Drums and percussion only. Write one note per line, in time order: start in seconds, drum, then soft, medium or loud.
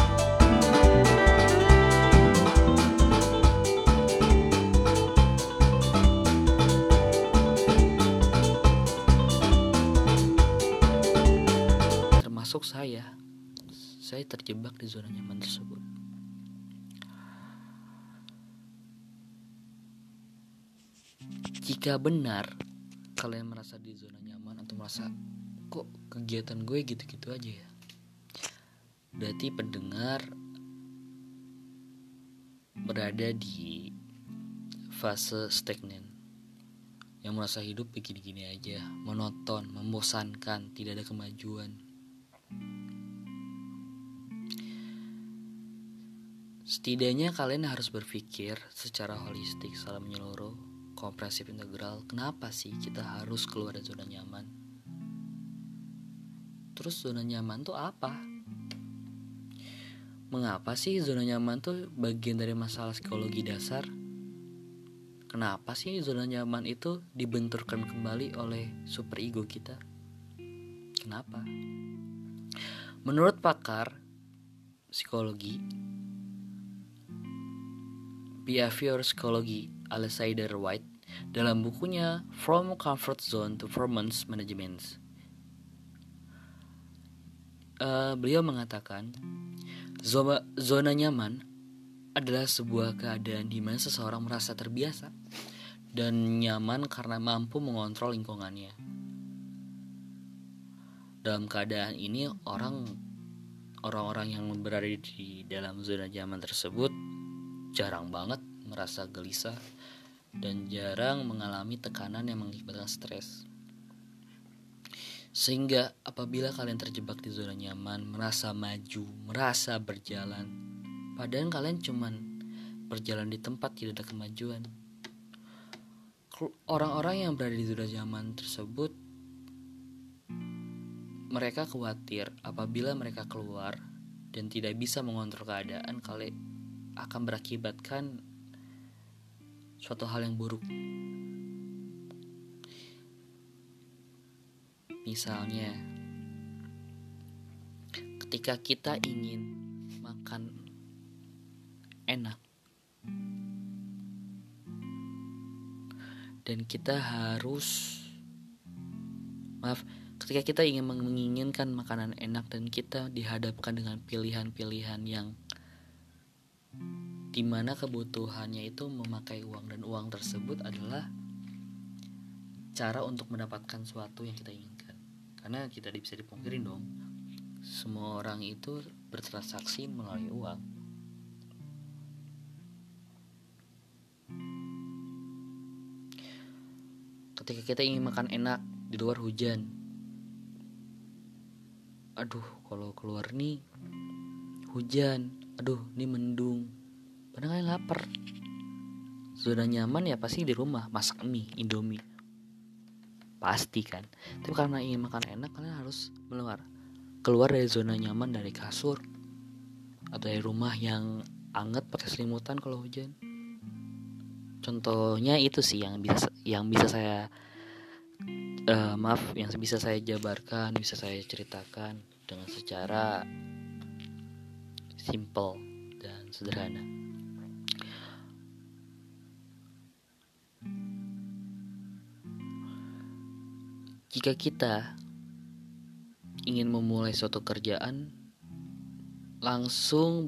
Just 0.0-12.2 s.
0.18 closed hi-hat soft
0.18 muted conga soft
0.18 maracas medium
0.40 kick medium
0.40 cross-stick medium
0.40 high conga medium
0.40 low agogo medium
0.40 maracas medium
0.61 closed hi-hat soft
0.61 maracas medium
0.73 cross-stick medium
0.73 low agogo medium
0.83 kick medium
0.83 muted conga soft
0.83 maracas medium
1.04 cross-stick medium
1.04 closed hi-hat soft
1.04 high conga medium
1.04 low agogo medium
1.04 maracas medium
1.26 kick medium
1.26 high conga medium
1.26 maracas medium
1.38 cross-stick medium
1.38 low agogo medium
1.48 closed hi-hat soft
1.48 muted conga soft
1.48 maracas medium
1.60 maracas soft
1.69 kick medium
1.69 cross-stick medium
1.69 muted conga soft
1.69 low agogo medium
1.69 maracas medium
1.91 closed hi-hat soft
1.91 muted conga soft
1.91 maracas medium
2.02 maracas soft
2.12 kick medium
2.12 cross-stick medium
2.12 high conga medium
2.12 low conga medium
2.12 low agogo medium
2.12 maracas medium
2.34 closed hi-hat soft
2.34 low conga medium
2.34 maracas loud
2.45 cross-stick medium
2.45 low agogo medium
2.45 maracas soft
2.55 kick medium
2.55 muted conga soft
2.55 maracas medium
2.77 cross-stick medium
2.77 closed hi-hat medium
2.77 high conga medium
2.77 low agogo medium
2.77 maracas medium
2.98 kick medium
2.98 high conga medium
2.98 maracas medium
3.11 cross-stick medium
3.11 low agogo medium
3.21 closed hi-hat soft
3.21 maracas loud
3.43 kick medium
3.43 cross-stick medium
3.43 low agogo medium
3.43 maracas medium
3.64 closed hi-hat soft
3.64 maracas medium
3.86 kick medium
3.86 cross-stick medium
3.86 low agogo medium
3.86 maracas medium
4.08 closed hi-hat soft
4.08 maracas medium
4.19 cross-stick medium
4.19 low agogo medium
4.19 maracas soft
4.30 kick medium
4.30 maracas medium
4.51 cross-stick medium
4.51 closed hi-hat soft
4.51 low agogo medium
4.51 maracas medium
4.74 kick medium
4.74 maracas medium
4.86 cross-stick medium
4.86 low agogo medium
4.95 closed hi-hat soft
4.95 maracas medium
5.16 kick medium
5.16 cross-stick medium
5.16 low agogo medium
5.16 maracas medium
5.38 closed hi-hat soft
5.38 maracas medium
5.60 kick medium
5.60 cross-stick medium
5.60 low agogo medium
5.60 maracas medium
5.81 closed hi-hat soft
5.81 maracas medium
5.93 cross-stick medium
5.93 low agogo medium
5.93 maracas soft
6.03 kick medium
6.03 maracas medium
6.25 cross-stick medium
6.25 closed hi-hat soft
6.25 low agogo medium
6.25 maracas medium
6.47 kick medium
6.47 maracas medium
6.59 cross-stick medium
6.59 low agogo medium
6.69 closed hi-hat soft
6.69 maracas medium
6.90 kick medium
6.90 cross-stick medium
6.90 low agogo medium
6.90 maracas medium
7.12 closed hi-hat soft
7.12 maracas medium
7.33 kick medium
7.33 cross-stick medium
7.33 low agogo medium
7.33 maracas medium
7.56 closed hi-hat soft
7.56 maracas medium
7.68 cross-stick medium
7.68 low agogo medium
7.68 maracas soft
7.78 kick medium
7.78 maracas medium
7.99 cross-stick medium
7.99 closed hi-hat soft
7.99 low agogo medium
7.99 maracas medium
8.21 kick medium
8.21 maracas medium
8.33 cross-stick medium
8.33 low agogo medium
8.42 closed hi-hat soft
8.42 maracas medium
8.64 kick medium
8.64 cross-stick medium
8.64 low agogo medium
8.64 maracas medium
8.86 closed hi-hat soft
8.86 maracas medium
8.99 maracas soft
9.08 kick medium
9.08 cross-stick medium
9.08 low agogo medium
9.08 maracas medium
9.30 closed hi-hat soft
9.30 maracas medium
9.42 cross-stick medium
9.42 low agogo medium
9.42 maracas soft
9.52 kick medium
9.52 maracas medium
9.73 cross-stick medium
9.73 closed hi-hat soft
9.73 low agogo medium
9.73 maracas medium
9.85 maracas soft
9.95 kick medium
9.95 maracas medium
10.07 cross-stick medium
10.07 low agogo medium
10.17 closed hi-hat soft
10.17 maracas medium
10.38 kick medium
10.38 cross-stick medium
10.38 low agogo medium
10.38 maracas medium
10.59 closed hi-hat soft
10.59 maracas medium
10.82 kick medium
10.82 cross-stick medium
10.82 low agogo medium
10.82 maracas medium
11.03 closed hi-hat soft
11.03 maracas medium
11.15 cross-stick medium
11.15 low agogo medium
11.15 maracas soft
11.25 kick medium
11.25 maracas medium
11.47 cross-stick medium
11.47 closed hi-hat soft
11.47 low agogo medium
11.47 maracas medium
11.69 kick medium
11.69 maracas medium
11.80 cross-stick medium
11.80 low agogo medium
11.90 closed hi-hat soft
11.90 maracas medium
12.12 kick medium
12.12 cross-stick medium
12.12 low agogo medium
12.12 maracas medium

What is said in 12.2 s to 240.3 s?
termasuk saya, saya terjebak di zona nyaman tersebut. Jika benar kalian merasa di zona nyaman atau merasa kok kegiatan gue gitu-gitu aja ya. Berarti pendengar berada di fase stagnan yang merasa hidup begini-gini aja, monoton, membosankan, tidak ada kemajuan. Setidaknya kalian harus berpikir secara holistik, secara menyeluruh kompresif integral, kenapa sih kita harus keluar dari zona nyaman? Terus zona nyaman tuh apa? Mengapa sih zona nyaman tuh bagian dari masalah psikologi dasar? Kenapa sih zona nyaman itu dibenturkan kembali oleh super ego kita? Kenapa? Menurut pakar psikologi, behavior psikologi Alexander White dalam bukunya From Comfort Zone to Performance Management. Uh, beliau mengatakan, zona, zona nyaman adalah sebuah keadaan di mana seseorang merasa terbiasa dan nyaman karena mampu mengontrol lingkungannya. Dalam keadaan ini, orang orang-orang yang berada di dalam zona nyaman tersebut jarang banget merasa gelisah dan jarang mengalami tekanan yang mengakibatkan stres. Sehingga apabila kalian terjebak di zona nyaman, merasa maju, merasa berjalan, padahal kalian cuman berjalan di tempat tidak ada kemajuan. orang-orang yang berada di zona nyaman tersebut mereka khawatir apabila mereka keluar dan tidak bisa mengontrol keadaan kali akan berakibatkan suatu hal yang buruk. Misalnya, ketika kita ingin makan enak dan kita harus maaf ketika kita ingin menginginkan makanan enak dan kita dihadapkan dengan pilihan-pilihan yang di mana kebutuhannya itu memakai uang dan uang tersebut adalah cara untuk mendapatkan sesuatu yang kita inginkan karena kita bisa dipungkiri dong semua orang itu bertransaksi melalui uang. Ketika kita ingin makan enak di luar hujan, aduh kalau keluar nih hujan, aduh ini mendung, padahal kalian lapar. Sudah nyaman ya pasti di rumah. Masak mie, indomie, pasti kan. Tapi karena ingin makan enak kalian harus keluar keluar dari zona nyaman dari kasur. Atau dari rumah yang anget pakai selimutan kalau hujan. Contohnya itu sih yang bisa yang bisa saya uh, maaf yang bisa saya jabarkan bisa saya ceritakan dengan secara simple dan sederhana. Jika kita ingin memulai suatu kerjaan langsung